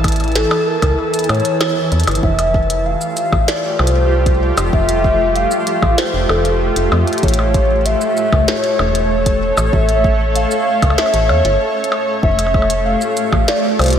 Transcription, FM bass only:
0.00 0.45 A1 loud
0.82 0.94 C#2 medium
1.29 1.41 A2 medium
1.92 2.04 E2 medium
2.07 2.19 G1 medium
2.23 2.95 F1 loud
3.32 3.44 A1 medium
3.79 4.51 C2 loud
4.57 4.69 F1 medium
4.73 5.45 F1 loud
5.82 5.94 A1 medium
6.14 6.26 F1 medium
6.29 6.70 F1 loud
6.76 6.88 F1 medium
6.92 7.04 F2 loud
7.23 7.95 A1 loud
8.32 8.44 C#2 medium
8.79 9.51 E1 loud
9.57 9.69 A1 medium
9.73 10.45 A1 loud
10.82 10.94 C#2 medium
11.14 11.31 A1 medium
11.29 11.41 E2 medium
11.45 11.57 G1 loud
12.23 12.95 F1 loud
13.32 13.44 A1 medium
13.79 13.99 C2 loud

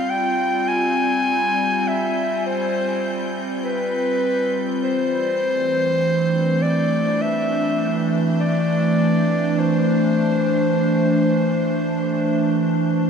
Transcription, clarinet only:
0.00 0.11 F5 medium
0.10 0.70 G5 medium
0.68 1.90 G#5 medium
1.88 2.46 E5 medium
2.47 3.34 C5 medium
3.65 4.79 B4 medium
4.84 6.64 C5 loud
6.62 7.23 D5 medium
7.22 8.13 E5 medium
8.40 9.61 D5 medium
9.60 13.10 C5 medium

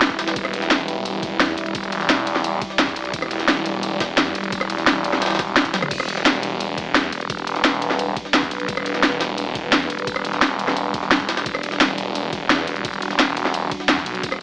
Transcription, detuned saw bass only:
0.00 0.35 E1 loud
0.36 1.21 E1 loud
1.23 1.39 E1 loud
1.40 1.56 E2 loud
1.58 2.08 E1 loud
2.10 2.60 E1 loud
2.79 2.95 E2 loud
2.96 3.12 B1 loud
3.14 3.99 E1 loud
4.00 4.16 E1 loud
4.18 4.34 E2 loud
4.35 4.86 E1 loud
4.87 5.72 E1 medium
5.74 5.90 E1 loud
5.91 6.76 E1 loud
6.78 6.94 E1 loud
6.95 7.11 E2 loud
7.12 7.63 E1 loud
7.65 8.15 E1 loud
8.34 8.50 E2 loud
8.51 8.67 B1 medium
8.69 9.54 E1 loud
9.55 9.71 E1 loud
9.73 9.89 E2 loud
9.90 10.41 E1 loud
10.42 11.45 E1 loud
11.46 12.31 E1 loud
12.33 12.49 E1 loud
12.50 12.66 E2 loud
12.67 13.18 E1 loud
13.19 13.70 E1 loud
13.89 14.05 E2 medium
14.06 14.22 B1 loud
14.23 14.42 E1 loud

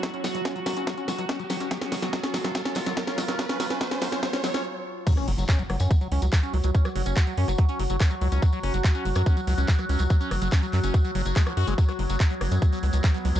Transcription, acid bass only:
0.03 0.10 F#3 medium
0.14 0.24 C#4 medium
0.24 0.28 F#3 medium
0.35 0.41 F#3 medium
0.45 0.55 C#4 medium
0.56 0.60 F#3 medium
0.66 0.73 F#3 medium
0.77 0.85 C#4 medium
0.87 0.94 F#3 medium
0.98 1.08 C#4 medium
1.08 1.12 F#3 medium
1.19 1.25 F#3 medium
1.29 1.39 C#4 medium
1.40 1.44 F#3 medium
1.50 1.57 F#3 medium
1.61 1.69 C#4 medium
1.71 1.78 F#3 medium
1.82 1.91 C#4 medium
1.92 1.96 F#3 medium
2.02 2.09 F#3 medium
2.13 2.20 F#3 medium
2.23 2.33 C#4 medium
2.34 2.38 F#3 medium
2.44 2.51 F#3 medium
2.55 2.62 F#3 medium
2.65 2.75 C#4 medium
2.76 2.80 F#3 medium
2.86 2.93 F#3 medium
2.97 3.04 F#3 medium
3.07 3.17 C#4 medium
3.18 3.22 F#3 medium
3.28 3.35 F#3 medium
3.39 3.46 F#3 medium
3.49 3.58 C#4 medium
3.60 3.67 F#3 medium
3.70 3.79 C#4 medium
3.81 3.88 F#3 medium
3.91 4.00 C#4 medium
4.02 4.09 F#3 medium
4.12 4.21 C#4 medium
4.23 4.30 F#3 medium
4.33 4.42 C#4 medium
4.44 4.51 F#3 medium
4.54 4.63 C#4 medium
5.07 5.13 F#3 medium
5.17 5.27 C#4 medium
5.28 5.32 F#3 medium
5.38 5.45 F#3 medium
5.49 5.59 C#4 medium
5.59 5.63 F#3 medium
5.70 5.76 F#3 medium
5.80 5.90 C#4 medium
5.91 5.95 F#3 medium
6.01 6.08 F#3 medium
6.12 6.22 C#4 medium
6.22 6.26 F#3 medium
6.33 6.39 F#3 medium
6.43 6.53 C#4 medium
6.54 6.58 F#3 medium
6.64 6.71 F#3 medium
6.75 6.85 C#4 medium
6.85 6.89 F#3 medium
6.96 7.02 F#3 medium
7.06 7.16 C#4 medium
7.17 7.21 F#3 medium
7.27 7.34 F#3 medium
7.38 7.47 C#4 medium
7.48 7.52 F#3 medium
7.58 7.65 F#3 medium
7.69 7.79 C#4 medium
7.79 7.83 F#3 medium
7.90 7.97 F#3 medium
8.00 8.10 C#4 medium
8.11 8.15 F#3 medium
8.21 8.28 F#3 medium
8.32 8.42 C#4 medium
8.42 8.46 F#3 medium
8.53 8.60 F#3 medium
8.63 8.73 C#4 medium
8.74 8.78 F#3 medium
8.84 8.91 F#3 medium
8.95 9.05 C#4 medium
9.05 9.09 F#3 medium
9.16 9.23 F#3 medium
9.26 9.36 C#4 medium
9.37 9.41 F#3 medium
9.47 9.54 F#3 medium
9.58 9.68 C#4 medium
9.68 9.72 F#3 medium
9.79 9.85 F#3 medium
9.89 9.99 C#4 medium
10.00 10.04 F#3 medium
10.10 10.17 F#3 medium
10.21 10.31 C#4 medium
10.31 10.35 F#3 medium
10.42 10.48 F#3 medium
10.52 10.62 C#4 medium
10.63 10.67 F#3 medium
10.73 10.80 F#3 medium
10.84 10.94 C#4 medium
10.94 10.98 F#3 medium
11.05 11.11 F#3 medium
11.15 11.22 F#3 loud
11.26 11.36 F#3 medium
11.36 11.43 G#3 loud
11.47 11.53 F3 medium
11.57 11.67 F#4 loud
11.68 11.74 G#3 loud
11.78 11.85 F#3 medium
11.89 11.93 F#3 medium
11.99 12.03 F#3 medium
12.10 12.16 F#3 medium
12.20 12.24 F#3 medium
12.30 12.35 F#3 medium
12.41 12.48 F#3 medium
12.51 12.56 F#3 medium
12.62 12.66 F#3 medium
12.72 12.79 F#3 medium
12.83 12.87 F#3 medium
12.93 12.97 F#3 medium
13.04 13.11 F#3 medium
13.14 13.18 F#3 medium
13.25 13.29 F#3 medium
13.35 13.39 F#3 medium

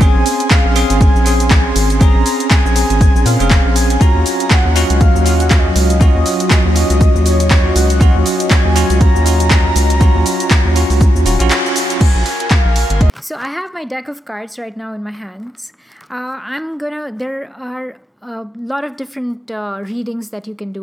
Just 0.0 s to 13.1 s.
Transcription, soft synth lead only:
0.01 0.47 G#5 loud
0.51 1.02 F5 loud
1.01 1.76 G#5 loud
2.01 2.47 A#5 loud
2.51 3.27 G#5 loud
3.26 3.75 F5 loud
3.76 4.02 G#5 loud
4.01 4.52 A#5 loud
4.51 5.00 F#5 loud
5.01 5.43 F5 medium
5.41 5.50 F#5 medium
5.49 5.60 F5 medium
5.59 5.70 D#5 medium
5.68 5.76 F5 medium
6.01 6.47 D#5 loud
6.51 7.22 D#5 loud
7.26 7.77 C#5 loud
7.76 8.26 F#5 loud
8.51 8.97 G#5 loud
9.01 11.47 A#5 loud
12.01 12.52 G#5 loud
12.51 13.00 F5 loud
13.01 13.10 D#5 loud

